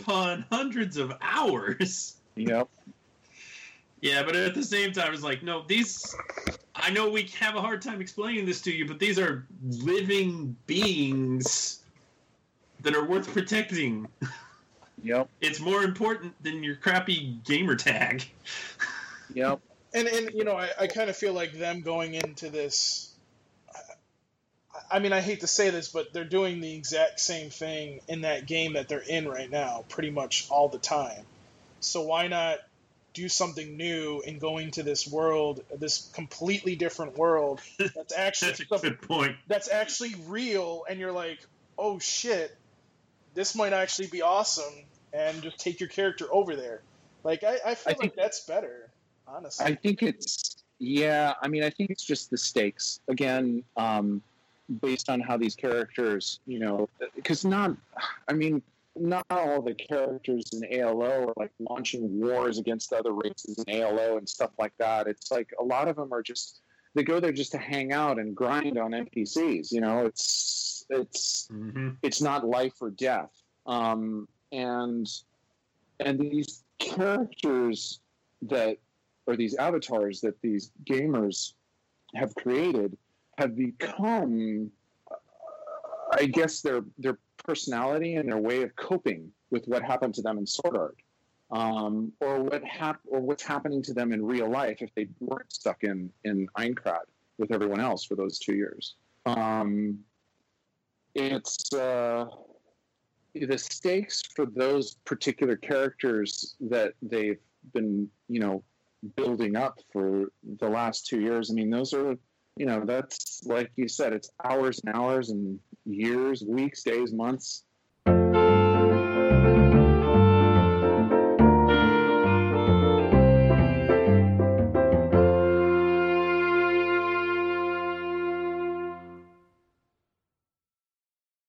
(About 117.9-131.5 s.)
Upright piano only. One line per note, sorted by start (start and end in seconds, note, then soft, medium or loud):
118.06 118.32 A3 medium
118.06 118.32 C4 medium
118.06 118.33 F4 medium
118.06 118.33 A4 medium
118.40 118.61 A3 medium
118.40 118.61 C4 soft
118.40 118.61 F4 soft
118.40 118.61 A4 medium
118.74 118.98 A3 medium
118.74 118.98 C4 medium
118.74 118.98 F4 medium
118.74 118.99 A4 medium
119.15 119.31 A3 medium
119.15 119.31 C4 soft
119.15 119.31 F4 soft
119.15 119.31 C5 medium
119.43 119.64 A3 medium
119.43 119.65 C4 medium
119.43 119.65 F4 medium
119.43 119.65 A4 medium
119.72 120.36 D3 medium
119.72 119.98 A3 medium
119.72 119.99 D4 medium
119.72 119.99 F4 medium
119.72 119.99 A4 medium
120.06 120.27 A3 soft
120.06 120.27 D4 medium
120.06 120.27 F4 soft
120.06 120.28 A4 medium
120.40 120.56 A3 medium
120.40 120.56 D4 medium
120.40 120.56 F4 medium
120.40 120.56 A4 medium
120.82 120.97 C4 medium
120.82 120.98 D#4 medium
120.82 120.98 F4 medium
120.82 120.98 A4 medium
121.10 121.31 C4 medium
121.10 121.31 D#4 medium
121.10 121.32 F4 medium
121.10 121.32 A4 medium
121.39 122.04 D3 medium
121.39 121.65 A#3 medium
121.39 121.66 D4 medium
121.39 121.66 F4 medium
121.39 121.66 A#4 medium
121.73 121.94 A#3 medium
121.73 121.94 D4 medium
121.73 121.95 F4 medium
121.73 121.95 A#4 medium
122.07 122.33 A#3 medium
122.07 122.33 D4 medium
122.07 122.33 F4 medium
122.07 122.33 A#4 medium
122.51 122.67 A#3 medium
122.51 122.67 D4 medium
122.51 122.67 F4 soft
122.51 122.68 A4 medium
122.81 123.04 A#3 medium
122.81 123.04 D4 medium
122.81 123.04 F4 medium
122.81 123.04 A4 medium
123.12 123.85 C3 medium
123.12 123.41 C4 medium
123.12 123.41 E4 medium
123.12 123.41 G4 medium
123.12 123.42 C5 medium
123.49 123.73 C4 medium
123.49 123.74 E4 medium
123.49 123.74 G4 medium
123.49 123.74 C5 medium
123.88 124.17 C4 medium
123.88 124.18 E4 medium
123.88 124.18 G4 medium
123.88 124.18 A4 medium
124.38 124.58 C4 medium
124.38 124.58 E4 medium
124.38 124.58 G4 medium
124.38 124.59 C5 medium
124.74 125.02 C4 medium
124.74 125.02 E4 medium
124.74 125.02 G4 medium
124.74 125.02 C5 medium
125.10 129.14 F2 medium
125.10 129.12 C4 medium
125.10 129.14 F4 medium
125.10 129.15 A4 medium
125.15 129.16 C5 medium